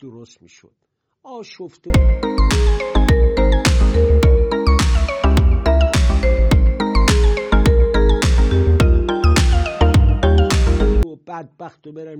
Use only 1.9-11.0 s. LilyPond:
<<
  \new Staff \with { instrumentName = "Synth pluck" } { \time 4/4 \key aes \major \tempo 4 = 105 c''16 r16 bes''16 c'''16 bes''16 aes''16 c''16 aes''16 r8 bes''16 aes''16 c''16 r8. | des''16 r16 bes''16 des'''16 bes''16 fes''16 des''16 fes''16 r8 bes''16 fes''16 des''16 r8. | c''16 r16 bes''16 c'''16 bes''16 aes''16 c''16 aes''16 r8 bes''16 aes''16 c''16 r8. | ees''16 r16 g''16 ees'''16 g''16 f''16 ees''16 f''16 r8 g''16 f''16 ees''16 r8. | }
  \new Staff \with { instrumentName = "Marimba" } { \time 4/4 \key aes \major c''4 aes'4 bes'8 c''4 bes'8 | bes'4 r4. fes''4 c''8~ | c''4 aes'4 bes'8 aes'4 g'8 | f'4 r4. g'4 aes'8 | }
  \new Staff \with { instrumentName = "Synth pluck" } { \time 4/4 \key aes \major <aes c' ees' bes'>16 r16 <aes c' ees' bes'>8. r8 <aes c' ees' aes'>8 r16 <aes c' ees' bes'>8 r16 <aes c' ees' aes'>8 r16 | <aes des' fes' bes'>16 r16 <aes des' fes' bes'>8. r8 <aes des' fes' g'>8 r16 <aes des' fes' bes'>8 r16 <aes des' fes' g'>8 r16 | <aes c' ees' bes'>16 r16 <aes c' ees' bes'>8. r8 <aes c' ees' bes'>8 r16 <aes c' ees' bes'>8 r16 <aes c' ees' bes'>8 r16 | <g ees' f' bes'>16 r16 <g ees' f' bes'>8. r8 <g ees' f' bes'>8 r16 <g ees' f' des''>8 r16 <g ees' f' bes'>16 <aes c' ees' bes'>8 | }
  \new Staff \with { instrumentName = "Analog synth bass" } { \clef bass \time 4/4 \key aes \major aes,,8 r16 aes,,16 r16 aes,,16 r16 aes,,16 c,8 aes,,8 r16 aes,,16 ees,16 d,16 | des,8 r16 des,16 r16 des,16 r16 des,16 fes,8 des,8 r16 des,16 bes,,16 a,,16 | aes,,8 r16 aes,,16 r16 aes,,16 r16 aes,,16 c,8 aes,,8 r16 aes,,16 f,16 fes,16 | ees,8 r16 ees,16 r16 ees,16 r16 ees,16 g,8 ees,8 r16 ees,16 aes,,16 a,,16 | }
  \new DrumStaff \with { instrumentName = "Drums" } \drummode { \time 4/4 bd4 <hc bd sn>4 bd4 <hc bd sn>4 | bd4 <hc bd sn>4 bd4 <hc bd sn>4 | bd4 <hc bd sn>4 bd4 <hc bd sn>4 | bd4 <hc bd sn>4 bd4 <hc bd sn>4 | }
>>